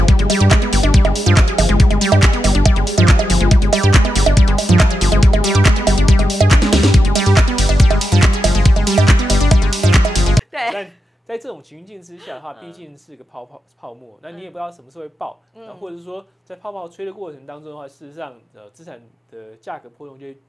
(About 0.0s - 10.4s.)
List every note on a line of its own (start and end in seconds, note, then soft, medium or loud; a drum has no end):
0.08 0.14 G3 medium
0.08 kick loud
0.08 closed hi-hat medium
0.19 0.27 G1 medium
0.19 0.24 G#3 medium
0.19 closed hi-hat soft
0.30 0.35 G3 loud
0.30 open hi-hat loud
0.30 high bongo soft
0.40 0.48 G2 medium
0.40 0.46 G4 medium
0.40 closed hi-hat soft
0.51 0.56 G#3 medium
0.51 kick loud
0.51 clap loud
0.51 closed hi-hat medium
0.51 high bongo medium
0.62 0.70 B3 medium
0.62 closed hi-hat soft
0.73 0.80 G1 loud
0.73 0.76 G3 medium
0.73 open hi-hat loud
0.83 0.91 G1 medium
0.83 0.86 D4 medium
0.83 closed hi-hat soft
0.83 high bongo soft
0.94 0.99 G3 loud
0.94 kick loud
0.94 closed hi-hat medium
1.05 1.12 G1 medium
1.05 1.08 G#3 medium
1.05 closed hi-hat soft
1.05 high bongo medium
1.16 open hi-hat loud
1.26 1.34 G2 medium
1.26 1.31 F3 loud
1.26 closed hi-hat soft
1.37 1.42 G3 medium
1.37 kick loud
1.37 clap loud
1.37 closed hi-hat medium
1.37 high bongo soft
1.48 1.56 G#4 medium
1.48 closed hi-hat soft
1.58 1.66 G1 medium
1.58 1.64 F3 medium
1.58 open hi-hat loud
1.58 high bongo medium
1.69 1.77 G1 medium
1.69 1.77 G#3 medium
1.69 closed hi-hat soft
1.80 1.85 G3 medium
1.80 kick loud
1.80 closed hi-hat medium
1.91 1.98 G1 medium
1.91 1.96 G#3 medium
1.91 closed hi-hat soft
1.91 high bongo soft
2.01 2.06 G3 loud
2.01 open hi-hat loud
2.12 2.20 G2 medium
2.12 2.17 G4 medium
2.12 closed hi-hat soft
2.12 high bongo medium
2.23 2.28 G#3 medium
2.23 kick loud
2.23 clap loud
2.23 closed hi-hat medium
2.33 2.41 B3 medium
2.33 closed hi-hat soft
2.44 2.52 G1 medium
2.44 2.47 G3 medium
2.44 open hi-hat loud
2.44 high bongo soft
2.55 2.62 G1 medium
2.55 2.58 D4 medium
2.55 closed hi-hat soft
2.66 2.71 G3 loud
2.66 kick loud
2.66 closed hi-hat medium
2.66 high bongo medium
2.76 2.84 G1 medium
2.76 2.79 G#3 medium
2.76 closed hi-hat soft
2.87 open hi-hat loud
2.98 3.05 G2 medium
2.98 3.03 F3 loud
2.98 closed hi-hat soft
2.98 high bongo soft
3.08 3.14 G3 medium
3.08 kick loud
3.08 clap loud
3.08 closed hi-hat medium
3.19 3.27 G#4 medium
3.19 closed hi-hat soft
3.19 high bongo medium
3.30 3.37 G1 medium
3.30 3.35 F3 medium
3.30 open hi-hat loud
3.40 3.48 G1 medium
3.40 3.48 G#3 medium
3.40 closed hi-hat soft
3.51 3.56 G3 medium
3.51 kick loud
3.51 closed hi-hat medium
3.51 high bongo soft
3.62 3.70 G1 medium
3.62 3.67 G#3 medium
3.62 closed hi-hat soft
3.73 3.78 G3 loud
3.73 open hi-hat loud
3.73 high bongo medium
3.83 3.91 G2 medium
3.83 3.89 G4 medium
3.83 closed hi-hat soft
3.94 3.99 G#3 medium
3.94 kick loud
3.94 clap loud
3.94 closed hi-hat medium
4.05 4.13 B3 medium
4.05 closed hi-hat soft
4.05 high bongo soft
4.15 4.23 G1 medium
4.15 4.19 G3 medium
4.15 open hi-hat loud
4.26 4.34 G1 medium
4.26 4.29 D4 medium
4.26 closed hi-hat soft
4.26 high bongo medium
4.37 4.42 G3 loud
4.37 kick loud
4.37 closed hi-hat medium
4.48 4.55 G1 medium
4.48 4.51 G#3 medium
4.48 closed hi-hat soft
4.58 open hi-hat loud
4.58 high bongo soft
4.69 4.77 G2 medium
4.69 4.74 F3 loud
4.69 closed hi-hat soft
4.80 4.85 G3 medium
4.80 kick loud
4.80 clap loud
4.80 closed hi-hat medium
4.80 high bongo medium
4.90 4.98 G#4 medium
4.90 closed hi-hat soft
5.01 5.09 G1 loud
5.01 5.06 F3 medium
5.01 open hi-hat loud
5.12 5.20 G1 medium
5.12 5.20 G#3 medium
5.12 closed hi-hat soft
5.12 high bongo soft
5.23 5.28 G3 medium
5.23 kick loud
5.23 closed hi-hat medium
5.33 5.41 G1 medium
5.33 5.39 G#3 medium
5.33 closed hi-hat soft
5.33 high bongo medium
5.44 5.49 G3 loud
5.44 open hi-hat loud
5.55 5.62 G2 medium
5.55 5.60 G4 medium
5.55 closed hi-hat soft
5.65 5.71 G#3 medium
5.65 kick loud
5.65 clap loud
5.65 closed hi-hat medium
5.65 high bongo soft
5.76 5.84 B3 medium
5.76 closed hi-hat soft
5.87 5.95 G1 medium
5.87 5.90 G3 medium
5.87 open hi-hat loud
5.87 high bongo medium
5.98 6.05 G1 medium
5.98 6.01 D4 medium
5.98 closed hi-hat soft
6.08 6.14 G3 loud
6.08 kick loud
6.08 closed hi-hat medium
6.19 6.27 G1 medium
6.19 6.22 G#3 medium
6.19 closed hi-hat soft
6.19 high bongo soft
6.30 open hi-hat loud
6.40 6.48 G2 medium
6.40 6.48 G#4 medium
6.40 closed hi-hat soft
6.40 high bongo medium
6.51 6.54 D4 medium
6.51 kick loud
6.51 clap loud
6.51 closed hi-hat medium
6.62 6.67 G#3 medium
6.62 snare medium
6.62 closed hi-hat soft
6.73 6.80 D2 medium
6.73 6.78 G3 loud
6.73 snare medium
6.73 open hi-hat loud
6.73 high bongo soft
6.83 6.91 G2 medium
6.83 snare medium
6.83 closed hi-hat soft
6.94 6.99 G3 medium
6.94 kick loud
6.94 closed hi-hat medium
7.05 7.12 G1 medium
7.05 7.10 G#3 medium
7.05 closed hi-hat soft
7.15 7.21 G3 loud
7.15 open hi-hat loud
7.15 ride medium
7.15 high bongo soft
7.26 7.34 G2 medium
7.26 7.31 G4 medium
7.26 closed hi-hat soft
7.37 7.42 G3 medium
7.37 kick loud
7.37 clap loud
7.37 closed hi-hat medium
7.37 high bongo medium
7.48 7.56 B3 medium
7.48 closed hi-hat soft
7.58 7.66 G1 loud
7.58 7.62 G3 medium
7.58 open hi-hat loud
7.58 ride medium
7.69 7.77 G1 medium
7.69 7.72 D4 medium
7.69 closed hi-hat soft
7.69 high bongo soft
7.80 7.85 G3 loud
7.80 kick loud
7.80 closed hi-hat medium
7.90 7.98 G1 medium
7.90 7.94 G#3 medium
7.90 closed hi-hat soft
7.90 high bongo medium
8.01 open hi-hat loud
8.01 ride medium
8.12 8.20 G2 medium
8.12 8.17 F3 loud
8.12 closed hi-hat soft
8.23 8.28 G3 medium
8.23 kick loud
8.23 clap loud
8.23 closed hi-hat medium
8.23 high bongo soft
8.33 8.41 G#4 medium
8.33 closed hi-hat soft
8.44 8.52 G1 medium
8.44 8.49 F3 medium
8.44 open hi-hat loud
8.44 ride medium
8.44 high bongo medium
8.55 8.62 G1 medium
8.55 8.63 G#3 medium
8.55 closed hi-hat soft
8.65 8.71 G3 medium
8.65 kick loud
8.65 closed hi-hat medium
8.76 8.84 G1 medium
8.76 8.81 G#3 medium
8.76 closed hi-hat soft
8.76 high bongo soft
8.87 8.92 G3 loud
8.87 open hi-hat loud
8.87 ride medium
8.98 9.05 G2 medium
8.98 9.03 G4 medium
8.98 closed hi-hat soft
8.98 high bongo medium
9.08 9.14 G3 medium
9.08 kick loud
9.08 clap loud
9.08 closed hi-hat medium
9.19 9.27 B3 medium
9.19 closed hi-hat soft
9.30 9.37 G1 loud
9.30 9.33 G3 medium
9.30 open hi-hat loud
9.30 ride medium
9.30 high bongo soft
9.40 9.48 G1 medium
9.40 9.44 D4 medium
9.40 closed hi-hat soft
9.51 9.56 G3 loud
9.51 kick loud
9.51 closed hi-hat medium
9.51 high bongo medium
9.62 9.70 G1 medium
9.62 9.65 G#3 medium
9.62 closed hi-hat soft
9.73 open hi-hat loud
9.73 ride medium
9.83 9.91 G2 medium
9.83 9.89 F3 loud
9.83 closed hi-hat soft
9.83 high bongo soft
9.94 9.99 G3 medium
9.94 kick loud
9.94 clap loud
9.94 closed hi-hat medium
10.05 10.13 G#4 medium
10.05 closed hi-hat soft
10.05 high bongo medium
10.15 10.23 G1 medium
10.15 10.21 F3 medium
10.15 open hi-hat loud
10.15 ride medium
10.26 10.34 G1 medium
10.26 10.34 G#3 medium
10.26 closed hi-hat soft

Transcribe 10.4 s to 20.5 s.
对。但在这种情境之下的话，毕竟是个泡泡泡沫，那你也不知道什么时候会爆。那。或者是说，在泡泡吹的过程当中的话，事实上，呃，资产的价格波动就。